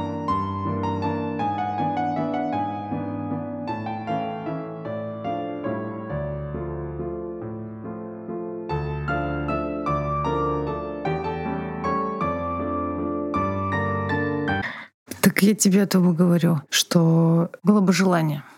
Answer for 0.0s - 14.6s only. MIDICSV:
0, 0, Header, 1, 2, 480
1, 0, Start_track
1, 0, Key_signature, -1, "minor"
1, 0, Tempo, 373134
1, 370, Time_signature, 3, 2, 24, 8
1, 3733, Tempo, 390625
1, 6613, Tempo, 432900
1, 10453, Tempo, 392927
1, 14293, Tempo, 375704
1, 17832, End_track
2, 0, Start_track
2, 0, Title_t, "Grand piano"
2, 0, Program_c, 0, 0
2, 0, Note_on_c, 0, 52, 46
2, 0, Note_on_c, 0, 58, 43
2, 0, Note_on_c, 0, 62, 49
2, 0, Note_on_c, 0, 82, 88
2, 327, Note_off_c, 0, 52, 0
2, 330, Note_off_c, 0, 58, 0
2, 335, Note_off_c, 0, 62, 0
2, 361, Note_on_c, 0, 84, 96
2, 372, Note_off_c, 0, 82, 0
2, 381, Note_on_c, 0, 43, 59
2, 576, Control_c, 0, 64, 127
2, 833, Note_off_c, 0, 43, 0
2, 839, Note_on_c, 0, 52, 44
2, 857, Note_on_c, 0, 58, 42
2, 859, Note_on_c, 0, 62, 45
2, 1073, Note_on_c, 0, 82, 90
2, 1079, Note_off_c, 0, 84, 0
2, 1278, Note_off_c, 0, 52, 0
2, 1288, Note_off_c, 0, 58, 0
2, 1289, Note_off_c, 0, 62, 0
2, 1314, Note_on_c, 0, 81, 83
2, 1320, Note_on_c, 0, 52, 44
2, 1323, Note_off_c, 0, 82, 0
2, 1330, Note_on_c, 0, 58, 43
2, 1339, Note_on_c, 0, 62, 47
2, 1345, Control_c, 0, 64, 0
2, 1750, Note_off_c, 0, 52, 0
2, 1756, Note_off_c, 0, 58, 0
2, 1761, Note_off_c, 0, 62, 0
2, 1792, Note_on_c, 0, 80, 90
2, 1795, Note_off_c, 0, 81, 0
2, 1799, Note_on_c, 0, 44, 59
2, 2014, Control_c, 0, 64, 127
2, 2032, Note_off_c, 0, 80, 0
2, 2034, Note_on_c, 0, 78, 76
2, 2266, Note_off_c, 0, 44, 0
2, 2280, Note_off_c, 0, 78, 0
2, 2289, Note_on_c, 0, 80, 75
2, 2292, Control_c, 0, 64, 0
2, 2296, Note_on_c, 0, 52, 42
2, 2304, Note_on_c, 0, 59, 43
2, 2313, Note_on_c, 0, 62, 48
2, 2530, Note_on_c, 0, 78, 84
2, 2533, Note_off_c, 0, 80, 0
2, 2737, Note_off_c, 0, 52, 0
2, 2741, Note_off_c, 0, 59, 0
2, 2746, Note_off_c, 0, 62, 0
2, 2779, Note_off_c, 0, 78, 0
2, 2781, Note_on_c, 0, 76, 72
2, 2789, Note_on_c, 0, 52, 44
2, 2802, Note_on_c, 0, 59, 44
2, 2803, Note_on_c, 0, 62, 47
2, 3005, Note_on_c, 0, 78, 74
2, 3024, Note_off_c, 0, 76, 0
2, 3216, Note_off_c, 0, 52, 0
2, 3223, Note_off_c, 0, 59, 0
2, 3224, Note_off_c, 0, 62, 0
2, 3249, Note_off_c, 0, 78, 0
2, 3249, Note_on_c, 0, 80, 84
2, 3256, Note_on_c, 0, 44, 58
2, 3529, Control_c, 0, 64, 127
2, 3717, Note_off_c, 0, 44, 0
2, 3745, Note_on_c, 0, 52, 40
2, 3745, Note_on_c, 0, 59, 41
2, 3761, Note_on_c, 0, 62, 42
2, 4174, Note_off_c, 0, 52, 0
2, 4174, Note_off_c, 0, 59, 0
2, 4183, Note_off_c, 0, 62, 0
2, 4226, Control_c, 0, 64, 0
2, 4228, Note_on_c, 0, 59, 39
2, 4230, Note_on_c, 0, 52, 37
2, 4240, Note_on_c, 0, 62, 43
2, 4647, Note_off_c, 0, 59, 0
2, 4648, Note_off_c, 0, 52, 0
2, 4654, Note_off_c, 0, 62, 0
2, 4683, Note_off_c, 0, 80, 0
2, 4683, Note_on_c, 0, 81, 85
2, 4700, Note_on_c, 0, 45, 54
2, 4913, Note_on_c, 0, 79, 65
2, 4923, Note_off_c, 0, 81, 0
2, 4945, Control_c, 0, 64, 127
2, 5161, Note_off_c, 0, 45, 0
2, 5162, Note_off_c, 0, 79, 0
2, 5172, Note_on_c, 0, 77, 74
2, 5187, Note_on_c, 0, 57, 42
2, 5190, Note_on_c, 0, 52, 42
2, 5201, Note_on_c, 0, 61, 41
2, 5615, Note_off_c, 0, 57, 0
2, 5617, Note_off_c, 0, 52, 0
2, 5623, Note_off_c, 0, 61, 0
2, 5649, Note_on_c, 0, 76, 58
2, 5655, Note_off_c, 0, 77, 0
2, 5655, Note_on_c, 0, 52, 38
2, 5664, Note_on_c, 0, 57, 40
2, 5669, Note_on_c, 0, 61, 41
2, 5671, Control_c, 0, 64, 0
2, 6082, Note_off_c, 0, 52, 0
2, 6087, Note_off_c, 0, 57, 0
2, 6090, Note_off_c, 0, 61, 0
2, 6126, Note_on_c, 0, 74, 67
2, 6127, Note_off_c, 0, 76, 0
2, 6131, Note_on_c, 0, 45, 48
2, 6353, Control_c, 0, 64, 127
2, 6599, Note_off_c, 0, 45, 0
2, 6611, Note_off_c, 0, 74, 0
2, 6612, Note_on_c, 0, 77, 68
2, 6613, Note_on_c, 0, 53, 35
2, 6621, Note_on_c, 0, 57, 33
2, 6625, Note_on_c, 0, 62, 39
2, 7030, Note_off_c, 0, 53, 0
2, 7033, Note_off_c, 0, 57, 0
2, 7035, Note_off_c, 0, 62, 0
2, 7050, Note_on_c, 0, 73, 55
2, 7068, Note_on_c, 0, 45, 49
2, 7068, Note_on_c, 0, 57, 34
2, 7072, Note_on_c, 0, 55, 33
2, 7073, Note_off_c, 0, 77, 0
2, 7079, Note_on_c, 0, 64, 34
2, 7089, Control_c, 0, 64, 0
2, 7290, Control_c, 0, 64, 127
2, 7515, Note_off_c, 0, 57, 0
2, 7517, Note_off_c, 0, 55, 0
2, 7520, Note_off_c, 0, 64, 0
2, 7544, Note_off_c, 0, 45, 0
2, 7550, Note_off_c, 0, 73, 0
2, 7556, Note_on_c, 0, 74, 64
2, 7560, Note_on_c, 0, 38, 48
2, 7573, Control_c, 0, 64, 0
2, 7792, Control_c, 0, 64, 127
2, 8037, Note_off_c, 0, 38, 0
2, 8050, Note_on_c, 0, 53, 33
2, 8052, Note_on_c, 0, 57, 35
2, 8053, Note_on_c, 0, 65, 35
2, 8507, Note_off_c, 0, 53, 0
2, 8508, Note_off_c, 0, 57, 0
2, 8508, Note_off_c, 0, 65, 0
2, 8549, Note_on_c, 0, 53, 33
2, 8550, Note_on_c, 0, 57, 31
2, 8554, Note_on_c, 0, 65, 37
2, 8570, Control_c, 0, 64, 0
2, 8978, Note_off_c, 0, 53, 0
2, 8978, Note_off_c, 0, 57, 0
2, 8980, Note_off_c, 0, 65, 0
2, 9017, Note_on_c, 0, 45, 47
2, 9268, Control_c, 0, 64, 127
2, 9470, Note_off_c, 0, 45, 0
2, 9488, Note_on_c, 0, 53, 35
2, 9494, Note_on_c, 0, 57, 32
2, 9498, Note_on_c, 0, 65, 34
2, 9934, Note_off_c, 0, 53, 0
2, 9936, Note_off_c, 0, 57, 0
2, 9939, Note_off_c, 0, 65, 0
2, 9975, Note_off_c, 0, 74, 0
2, 9980, Note_on_c, 0, 53, 35
2, 9986, Note_on_c, 0, 57, 33
2, 9987, Control_c, 0, 64, 0
2, 9988, Note_on_c, 0, 65, 36
2, 10408, Note_off_c, 0, 53, 0
2, 10411, Note_off_c, 0, 57, 0
2, 10412, Note_off_c, 0, 65, 0
2, 10437, Note_on_c, 0, 81, 85
2, 10445, Note_on_c, 0, 38, 60
2, 10449, Note_on_c, 0, 69, 64
2, 10720, Control_c, 0, 64, 127
2, 10897, Note_off_c, 0, 69, 0
2, 10905, Note_on_c, 0, 89, 85
2, 10911, Note_on_c, 0, 53, 43
2, 10915, Note_off_c, 0, 38, 0
2, 10920, Note_on_c, 0, 77, 66
2, 10925, Note_off_c, 0, 81, 0
2, 10928, Note_on_c, 0, 57, 41
2, 10930, Note_on_c, 0, 62, 48
2, 11349, Note_off_c, 0, 53, 0
2, 11358, Note_off_c, 0, 57, 0
2, 11359, Note_off_c, 0, 62, 0
2, 11368, Note_off_c, 0, 77, 0
2, 11394, Note_off_c, 0, 89, 0
2, 11399, Note_on_c, 0, 88, 82
2, 11411, Note_on_c, 0, 53, 42
2, 11414, Note_on_c, 0, 57, 44
2, 11414, Note_on_c, 0, 76, 66
2, 11417, Note_on_c, 0, 62, 43
2, 11425, Control_c, 0, 64, 0
2, 11835, Note_off_c, 0, 53, 0
2, 11837, Note_off_c, 0, 57, 0
2, 11838, Note_off_c, 0, 62, 0
2, 11851, Note_off_c, 0, 76, 0
2, 11862, Note_on_c, 0, 86, 88
2, 11872, Note_on_c, 0, 38, 58
2, 11875, Note_on_c, 0, 74, 66
2, 11876, Note_off_c, 0, 88, 0
2, 12100, Control_c, 0, 64, 127
2, 12324, Note_off_c, 0, 74, 0
2, 12330, Note_on_c, 0, 82, 90
2, 12341, Note_off_c, 0, 38, 0
2, 12345, Note_on_c, 0, 53, 45
2, 12346, Note_on_c, 0, 57, 41
2, 12351, Note_off_c, 0, 86, 0
2, 12353, Note_on_c, 0, 70, 65
2, 12356, Note_on_c, 0, 62, 50
2, 12799, Note_off_c, 0, 53, 0
2, 12799, Note_off_c, 0, 57, 0
2, 12804, Note_off_c, 0, 62, 0
2, 12816, Note_off_c, 0, 70, 0
2, 12840, Note_off_c, 0, 82, 0
2, 12846, Note_on_c, 0, 81, 65
2, 12855, Note_on_c, 0, 69, 53
2, 12859, Note_on_c, 0, 57, 41
2, 12861, Note_on_c, 0, 53, 42
2, 12861, Note_on_c, 0, 62, 48
2, 12866, Control_c, 0, 64, 0
2, 13285, Note_off_c, 0, 57, 0
2, 13287, Note_off_c, 0, 53, 0
2, 13287, Note_off_c, 0, 62, 0
2, 13298, Note_off_c, 0, 69, 0
2, 13314, Note_on_c, 0, 79, 85
2, 13326, Note_on_c, 0, 40, 59
2, 13326, Note_on_c, 0, 67, 68
2, 13327, Note_off_c, 0, 81, 0
2, 13548, Note_off_c, 0, 67, 0
2, 13548, Note_on_c, 0, 81, 77
2, 13556, Note_on_c, 0, 69, 60
2, 13559, Note_off_c, 0, 79, 0
2, 13576, Control_c, 0, 64, 127
2, 13793, Note_off_c, 0, 40, 0
2, 13805, Note_on_c, 0, 55, 46
2, 13805, Note_on_c, 0, 57, 42
2, 13812, Note_on_c, 0, 61, 47
2, 14235, Note_off_c, 0, 69, 0
2, 14239, Note_off_c, 0, 55, 0
2, 14239, Note_off_c, 0, 57, 0
2, 14243, Note_off_c, 0, 61, 0
2, 14276, Note_on_c, 0, 85, 85
2, 14280, Note_off_c, 0, 81, 0
2, 14287, Note_on_c, 0, 55, 43
2, 14287, Note_on_c, 0, 61, 52
2, 14288, Note_on_c, 0, 73, 64
2, 14292, Note_on_c, 0, 57, 47
2, 14302, Control_c, 0, 64, 0
2, 14721, Note_off_c, 0, 55, 0
2, 14721, Note_off_c, 0, 61, 0
2, 14724, Note_off_c, 0, 57, 0
2, 14736, Note_off_c, 0, 73, 0
2, 14746, Note_on_c, 0, 86, 84
2, 14755, Note_on_c, 0, 41, 58
2, 14757, Note_on_c, 0, 74, 71
2, 14764, Note_off_c, 0, 85, 0
2, 14994, Control_c, 0, 64, 127
2, 15223, Note_off_c, 0, 41, 0
2, 15236, Note_on_c, 0, 53, 44
2, 15241, Note_on_c, 0, 62, 50
2, 15245, Note_on_c, 0, 57, 45
2, 15678, Note_off_c, 0, 53, 0
2, 15681, Note_off_c, 0, 62, 0
2, 15683, Note_off_c, 0, 57, 0
2, 15726, Note_on_c, 0, 53, 45
2, 15737, Note_on_c, 0, 57, 42
2, 15742, Control_c, 0, 64, 0
2, 15745, Note_on_c, 0, 62, 51
2, 15918, Note_off_c, 0, 74, 0
2, 15964, Note_off_c, 0, 86, 0
2, 16163, Note_off_c, 0, 53, 0
2, 16169, Note_off_c, 0, 57, 0
2, 16173, Note_off_c, 0, 62, 0
2, 16192, Note_on_c, 0, 86, 88
2, 16210, Note_on_c, 0, 43, 62
2, 16213, Note_on_c, 0, 74, 66
2, 16449, Control_c, 0, 64, 127
2, 16659, Note_off_c, 0, 74, 0
2, 16677, Note_off_c, 0, 43, 0
2, 16678, Note_on_c, 0, 94, 95
2, 16682, Note_off_c, 0, 86, 0
2, 16683, Note_on_c, 0, 50, 50
2, 16686, Note_on_c, 0, 58, 44
2, 16689, Note_on_c, 0, 82, 69
2, 16694, Note_on_c, 0, 62, 49
2, 17122, Note_off_c, 0, 50, 0
2, 17124, Note_off_c, 0, 58, 0
2, 17129, Note_off_c, 0, 62, 0
2, 17140, Note_off_c, 0, 82, 0
2, 17156, Note_on_c, 0, 93, 100
2, 17165, Note_on_c, 0, 50, 48
2, 17166, Note_on_c, 0, 81, 72
2, 17169, Note_off_c, 0, 94, 0
2, 17175, Note_on_c, 0, 58, 49
2, 17178, Note_on_c, 0, 62, 51
2, 17193, Control_c, 0, 64, 0
2, 17601, Note_off_c, 0, 50, 0
2, 17607, Note_off_c, 0, 58, 0
2, 17608, Note_off_c, 0, 62, 0
2, 17616, Note_off_c, 0, 81, 0
2, 17645, Note_off_c, 0, 93, 0
2, 17647, Note_on_c, 0, 91, 98
2, 17655, Note_on_c, 0, 43, 65
2, 17662, Note_on_c, 0, 79, 73
2, 17832, Note_off_c, 0, 43, 0
2, 17832, Note_off_c, 0, 79, 0
2, 17832, Note_off_c, 0, 91, 0
2, 17832, End_track
0, 0, End_of_file